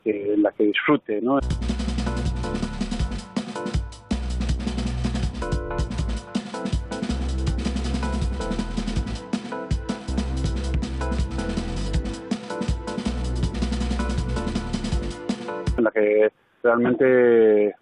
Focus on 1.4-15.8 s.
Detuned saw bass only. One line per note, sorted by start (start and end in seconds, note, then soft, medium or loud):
1.40 2.42 B1 loud
2.44 2.98 D1 medium
2.99 3.17 G1 loud
4.11 5.40 B1 loud
5.42 5.80 D1 medium
5.79 5.96 B1 medium
5.99 6.15 A1 loud
7.10 8.39 C2 loud
8.40 8.95 E1 medium
8.96 9.13 A1 loud
10.08 11.37 C2 loud
11.38 11.75 E1 medium
11.75 11.92 G1 medium
11.94 12.11 G1 loud
13.06 14.35 B1 loud
14.36 14.91 D1 medium
14.92 15.09 G1 loud